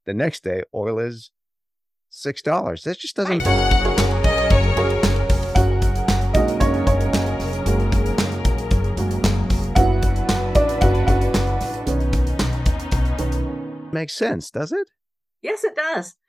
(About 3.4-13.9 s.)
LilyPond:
<<
  \new Staff \with { instrumentName = "Violin section" } { \time 4/4 \key fis \major \tempo 4 = 114 fis''4 r8 dis''8 cis''4 r4 | r1 | r1 | r1 |
r1 | }
  \new Staff \with { instrumentName = "Upright piano" } { \time 4/4 \key fis \major <fis' gis' ais' cis''>8 r16 <fis' gis' ais' cis''>4~ <fis' gis' ais' cis''>16 r8 <fis' gis' ais' cis''>4 r8 | <fis' fis''>4 r8 <dis' dis''>8 <cis' cis''>8 <cis' cis''>4 r8 | r1 | <fis' fis''>4 r8 <d' d''>8 <fis' fis''>8 <fis' fis''>4 r8 |
r1 | }
  \new Staff \with { instrumentName = "Upright piano" } { \time 4/4 \key fis \major cis4. r2 r8 | r4. <gis ais fis'>8 r2 | <gis ais fis'>8 r2 <gis ais fis'>8 r4 | <fis b e'>4. r2 r8 |
<dis b cis'>4. r4 <dis b cis'>8 r4 | }
  \new Staff \with { instrumentName = "String section" } { \time 4/4 \key fis \major << { <cis' gis' ais'>1 | <cis' gis' ais'>1~ | <cis' gis' ais'>1 | <d' e' b'>1 |
<b cis' dis'>1 | } \\ { fis1 | fis1~ | fis1~ | fis1 |
r1 | } >> }
  \new Staff \with { instrumentName = "Upright bass" } { \clef bass \time 4/4 \key fis \major fis,,4 fis,,8 ais,,8 fis,,8 fis,,8 fis,,8 eis,,8 | fis,,4 fis,,8 ais,,8 fis,,8 fis,,8 fis,,8 eis,,8 | fis,,4 fis,,8 ais,,8 fis,,8 fis,,8 fis,,8 eis,,8 | fis,,4 fis,,8 a,,8 fis,,8 fis,,8 fis,,8 a,,8 |
b,,4 b,,8 dis,8 b,,8 b,,8 r4 | }
  \new DrumStaff \with { instrumentName = "Drums" } \drummode { \time 4/4 <hhp cymr>16 cymr16 <bd cymr>16 cymr16 <hc cymr sn>16 cymr16 <bd cymr>16 cymr16 <bd cymr>16 cymr16 cymr16 cymr16 <hc cymr sn>16 cymr16 <hho bd cymr sn>16 cymr16 | <hh bd>8 <hh bd>16 hh16 <hc sn>16 hh16 <hh bd>16 hh16 <hh bd>16 hh16 <hh bd>16 hh16 <hc sn>16 hh16 <hho sn>16 hh16 | hh16 hh16 <hh bd>16 hh16 <hc sn>16 hh16 <hh bd>16 hh16 <hh bd>16 hh16 hh16 hh16 <hc sn>8 <hho bd sn>16 hh16 | <hh bd>8 <hh bd>16 hh16 <hc sn>8 <hh bd>16 hh16 <hh bd>16 hh16 <hh bd>16 hh16 <hc sn>16 hh16 <hho sn>16 hh16 |
hh16 hh16 <hh bd>16 hh16 <hc sn>16 hh16 <hh bd>16 hh16 <hh bd>16 hh16 hh16 hh16 r4 | }
>>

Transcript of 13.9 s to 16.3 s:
make sense, does it? Yes, it does.